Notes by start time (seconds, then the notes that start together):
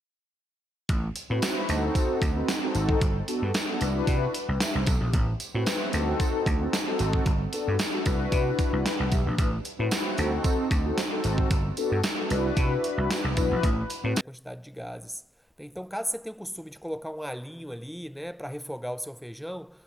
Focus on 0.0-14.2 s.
0.89 A1, kick, closed hi-hat
1.16 closed hi-hat, tambourine
1.29 A2 C4 E4 F#4 B4
1.42 snare, closed hi-hat, tambourine
1.68 D2 C4 D#4 F#4 A4, closed hi-hat, tambourine
1.95 kick, closed hi-hat, tambourine
2.22 D2, kick, closed hi-hat, tambourine
2.36 C4 D#4 F#4 B4
2.49 snare, closed hi-hat, tambourine
2.62 C4 D#4 F#4 A4
2.75 G#1, closed hi-hat, tambourine
2.89 kick
3.02 G1, kick, closed hi-hat
3.28 B3 D4 F#4 A4, closed hi-hat, tambourine
3.42 G2
3.54 snare, closed hi-hat, tambourine
3.69 B3 D4 F#4 A4
3.81 C2 D4 E4 F#4 B4, closed hi-hat, tambourine
4.07 C3, kick, closed hi-hat, tambourine
4.34 closed hi-hat, tambourine
4.48 C2 B4 G5
4.60 G4 E5, snare, closed hi-hat, tambourine
4.75 C2 E4 C5
4.87 B1 C4 A4, kick, closed hi-hat, tambourine
5.01 A#1 B3 G4
5.13 A1, kick, closed hi-hat
5.40 closed hi-hat, tambourine
5.54 A2 C4 E4 F#4 B4
5.66 snare, closed hi-hat, tambourine
5.93 D2 C4 D#4 F#4 A4, closed hi-hat, tambourine
6.20 kick, closed hi-hat, tambourine
6.46 D2, kick, closed hi-hat
6.60 C4 D#4 F#4 A4
6.73 snare, closed hi-hat, tambourine
6.87 C4 D#4 F#4 A4
6.99 G#1, closed hi-hat, tambourine
7.13 kick
7.26 G1, kick, closed hi-hat
7.53 B3 D4 F#4 A4, closed hi-hat, tambourine
7.68 G2
7.79 snare, closed hi-hat, tambourine
7.93 B3 D4 F#4 A4
8.06 C2 D4 E4 F#4 B4, kick, closed hi-hat, tambourine
8.32 C3, kick, closed hi-hat, tambourine
8.59 kick, closed hi-hat, tambourine
8.73 C2
8.86 B4 G5, snare, closed hi-hat, tambourine
9.00 C2 A4 F#5
9.12 B1 G4 E5, kick, closed hi-hat, tambourine
9.26 A#1 D4 B4
9.38 A1, kick, closed hi-hat, tambourine
9.65 closed hi-hat, tambourine
9.78 A2 C4 E4 F#4 B4
9.91 snare, closed hi-hat, tambourine
10.18 D2 C4 D#4 F#4 A4, closed hi-hat, tambourine
10.44 kick, closed hi-hat, tambourine
10.71 D2, kick, closed hi-hat, tambourine
10.85 C4 D#4 F#4 A4
10.98 snare, closed hi-hat, tambourine
11.12 C4 D#4 F#4 A4
11.24 G#1, closed hi-hat, tambourine
11.38 kick
11.50 G1, kick, closed hi-hat, tambourine
11.77 B3 D4 F#4 A4, closed hi-hat, tambourine
11.92 G2
12.04 snare, closed hi-hat, tambourine
12.18 B3 D4 F#4 A4
12.30 C2 D4 D#4 F#4 B4, closed hi-hat, tambourine
12.37 E4
12.57 C3, kick, closed hi-hat, tambourine
12.84 closed hi-hat
12.98 C2
13.10 snare, closed hi-hat, tambourine
13.24 C2
13.36 B1 D4 E4 F#4 B4, kick, closed hi-hat, tambourine
13.51 A#1
13.63 A1, kick, closed hi-hat
13.90 closed hi-hat, tambourine
14.03 A2 C4 E4 F#4 B4
14.16 snare, closed hi-hat, tambourine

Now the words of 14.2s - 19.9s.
quantidade de gases. Então, caso você tenha o costume de colocar um alinho ali, né, para refogar o seu feijão,